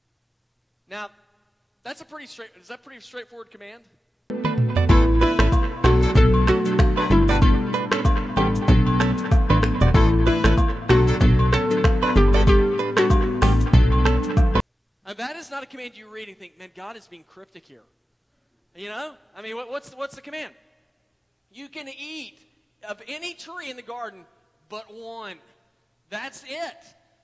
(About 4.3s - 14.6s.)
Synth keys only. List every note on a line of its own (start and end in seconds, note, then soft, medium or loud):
4.44 4.67 A3 medium
4.44 4.67 D4 medium
4.44 4.67 F#4 medium
4.44 4.67 B4 medium
4.89 5.48 A3 medium
4.89 5.48 B3 medium
4.89 5.48 E4 medium
4.89 5.48 B4 loud
5.84 6.09 F#3 medium
5.84 6.09 B3 medium
5.84 6.09 D4 medium
5.84 6.09 A4 medium
6.15 6.40 F#3 medium
6.15 6.41 B3 medium
6.15 6.41 D4 medium
6.15 6.41 A4 loud
6.65 7.07 F#3 medium
6.65 7.07 B3 medium
6.65 7.07 D4 medium
6.65 7.07 A4 medium
7.10 7.40 G3 medium
7.10 7.40 B3 medium
7.10 7.40 D4 medium
7.10 7.40 A4 medium
7.42 7.67 G3 medium
7.42 7.67 B3 medium
7.42 7.67 D4 medium
7.42 7.67 A4 loud
7.92 8.14 G3 medium
7.92 8.14 B3 medium
7.92 8.14 D4 medium
7.92 8.14 A4 medium
8.37 8.62 G3 medium
8.37 8.62 B3 medium
8.37 8.62 D4 medium
8.37 8.62 A4 medium
8.68 9.42 F#3 loud
8.68 9.42 B3 medium
8.68 9.42 D4 medium
8.68 9.42 A4 loud
9.49 9.72 F#3 medium
9.49 9.72 B3 medium
9.49 9.72 D4 medium
9.49 9.72 A4 medium
9.94 10.53 E3 medium
9.94 10.53 A3 medium
9.94 10.53 B3 medium
9.94 10.54 A4 loud
10.89 11.14 F#3 medium
10.89 11.14 B3 medium
10.89 11.14 D4 medium
10.89 11.14 A4 medium
11.20 11.46 F#3 loud
11.20 11.46 B3 medium
11.20 11.46 D4 medium
11.20 11.46 A4 loud
11.70 12.12 F#3 medium
11.70 12.12 B3 medium
11.70 12.12 D4 medium
11.70 12.12 A4 medium
12.15 12.45 G3 medium
12.15 12.45 B3 medium
12.15 12.45 D4 medium
12.15 12.45 A4 medium
12.47 12.72 G3 loud
12.47 12.72 B3 medium
12.47 12.72 D4 medium
12.47 12.72 A4 loud
12.97 13.19 G3 medium
12.97 13.19 B3 medium
12.97 13.20 D4 medium
12.97 13.20 A4 medium
13.41 13.67 G3 medium
13.41 13.67 B3 medium
13.41 13.67 D4 medium
13.41 13.67 A4 medium
13.73 14.47 F#3 medium
13.73 14.48 B3 medium
13.73 14.48 D4 medium
13.73 14.48 A4 loud
14.55 14.60 F#3 medium
14.55 14.60 B3 medium
14.55 14.60 D4 medium
14.55 14.60 A4 medium